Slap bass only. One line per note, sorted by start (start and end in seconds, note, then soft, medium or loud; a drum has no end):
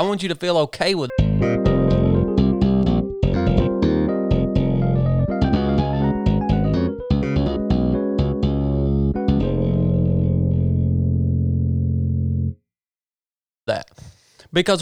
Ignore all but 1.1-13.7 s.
1.18 1.40 G#1 medium
1.42 1.54 A#2 medium
1.55 muted slap bass stroke soft
1.65 1.88 F1 medium
1.90 2.25 F1 medium
2.27 muted slap bass stroke soft
2.37 2.50 C2 medium
2.51 muted slap bass stroke soft
2.61 2.84 C2 medium
2.86 2.98 A#1 medium
3.10 muted slap bass stroke soft
3.22 3.33 F1 medium
3.33 3.46 F2 medium
3.46 3.56 F1 medium
3.57 3.70 F1 medium
3.71 muted slap bass stroke soft
3.82 4.05 D#2 medium
4.31 4.43 F1 medium
4.55 5.24 F1 medium
5.28 muted slap bass stroke soft
5.41 5.52 C2 medium
5.53 5.75 C#2 medium
5.78 6.12 C#2 medium
6.15 muted slap bass stroke soft
6.26 6.38 G#1 medium
6.39 muted slap bass stroke soft
6.49 6.72 G#1 medium
6.73 6.86 F2 medium
6.98 muted slap bass stroke soft
7.10 7.21 C#2 medium
7.22 7.34 C#3 medium
7.36 7.45 C#2 medium
7.46 7.58 C#2 medium
7.59 muted slap bass stroke soft
7.70 7.93 B1 medium
8.18 8.31 C#2 medium
8.43 9.12 C#2 medium
9.15 muted slap bass stroke soft
9.28 9.39 C#2 medium
9.40 12.48 F1 medium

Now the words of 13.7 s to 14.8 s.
that. Because